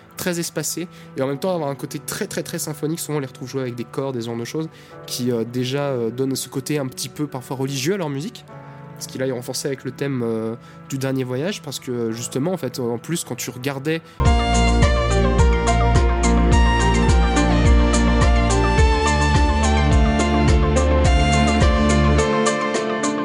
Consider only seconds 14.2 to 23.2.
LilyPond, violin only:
\new Staff \with { instrumentName = "Violin" } { \time 4/4 \key bes \major \tempo 4 = 106 f''4 d''8. c''16 bes'4. r8 | bes''8.~ bes''32 a''32 g''8. ees''16 d''4 f''8 a''8~ | a''4. g''8 f''4. r8 | f''4 d''4 c''4. r8 | }